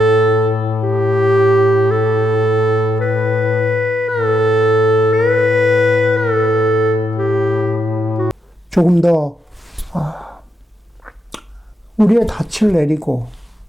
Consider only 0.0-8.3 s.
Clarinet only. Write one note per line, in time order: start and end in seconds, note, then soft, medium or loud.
0.00 0.50 A4 medium
0.83 1.93 G4 medium
1.91 3.00 A4 medium
3.00 4.10 B4 medium
4.09 5.15 A4 medium
5.13 6.18 B4 medium
6.17 7.00 A4 medium
7.17 7.89 G4 medium
8.19 8.31 F#4 medium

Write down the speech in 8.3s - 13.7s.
조금 더 아, 우리의 닻을 내리고